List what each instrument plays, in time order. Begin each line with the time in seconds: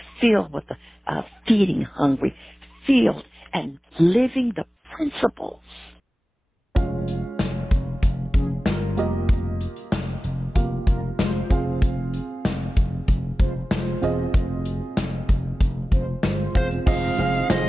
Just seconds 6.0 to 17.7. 6.75 slap bass F1, grand piano G#3 C#4 F4 F5, kick, closed hi-hat
7.08 closed hi-hat
7.39 slap bass F1, snare, closed hi-hat
7.71 slap bass F1, kick, closed hi-hat
8.03 slap bass F1, kick, closed hi-hat
8.34 slap bass F1, analog polysynth F3 C#4 G#4, kick, closed hi-hat
8.66 slap bass G1, analog polysynth G3 F4 A#4, snare, closed hi-hat
8.97 slap bass F1, grand piano A#3 F4 G4 D#5, closed hi-hat
9.29 kick, closed hi-hat
9.61 closed hi-hat
9.76 closed hi-hat
9.92 slap bass F1, snare, closed hi-hat
10.24 slap bass F1, closed hi-hat
10.55 slap bass F1, grand piano A#3 F4 G4 F5, kick, closed hi-hat
10.87 slap bass F1, analog polysynth G3 F4 A#4, kick, closed hi-hat
11.19 slap bass F1, analog polysynth G#3 F4 C5, snare, closed hi-hat
11.50 slap bass F1, grand piano C4 F4 G#4 F5, kick, closed hi-hat
11.82 kick, closed hi-hat
12.14 closed hi-hat
12.45 slap bass F1, snare, closed hi-hat
12.76 slap bass F1, kick, closed hi-hat
13.08 slap bass F1, kick, closed hi-hat
13.39 slap bass F1, analog polysynth G#3 F4 C5, kick, closed hi-hat
13.71 slap bass F1, analog polysynth G#3 F4 C5, snare, closed hi-hat
14.01 slap bass E1, grand piano C4 F4 G#4 D#5, closed hi-hat
14.34 slap bass F1, kick, closed hi-hat
14.65 closed hi-hat
14.97 slap bass F1, snare, closed hi-hat
15.29 slap bass F1, kick, closed hi-hat
15.60 slap bass F1, kick, closed hi-hat
15.92 slap bass F1, analog polysynth G#3 F4 C5, kick, closed hi-hat
16.23 slap bass G1, analog polysynth G#3 F4 C5, snare, closed hi-hat
16.54 slap bass E1, grand piano C4 F4 G#4 F5, lead electric guitar C5, kick, closed hi-hat
16.71 closed hi-hat
16.86 slap bass F1, string machine D#3 F3 G#3 D#4, grand piano C4 F4 G#4 D#5, lead electric guitar F5, kick, crash
17.18 slap bass F1, grand piano C4 F4 G#4 F5, closed hi-hat
17.34 closed hi-hat
17.49 slap bass F1, grand piano C4 F4 G#4 C5, lead electric guitar D#5, snare, closed hi-hat, tambourine